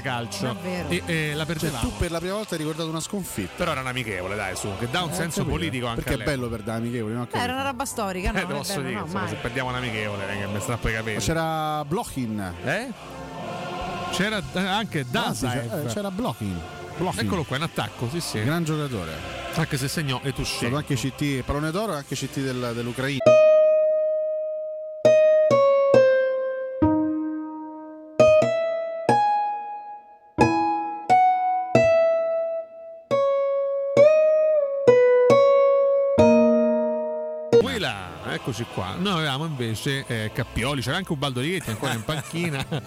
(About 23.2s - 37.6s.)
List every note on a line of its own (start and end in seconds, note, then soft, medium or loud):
23.26 25.00 D#5 medium
25.05 25.50 D#5 medium
25.51 25.95 C#5 medium
25.94 28.23 C5 medium
26.82 28.22 D#4 medium
28.20 28.41 D#5 medium
28.42 29.08 E5 medium
29.09 30.40 G#5 medium
30.38 31.79 E4 soft
30.38 31.03 G#5 medium
31.10 31.75 F#5 medium
31.75 32.59 E5 medium
33.11 33.96 C#5 medium
33.97 34.62 D#5 medium
34.62 34.88 C#5 medium
34.88 35.28 B4 medium
35.30 36.14 C#5 medium
36.18 37.57 A#3 medium
36.18 37.48 D#5 medium
37.53 37.61 A#4 medium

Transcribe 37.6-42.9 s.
Quella, eccoci qua. Noi avevamo invece eh, Cappioli, c'era anche un Baldorichetti ancora in panchina.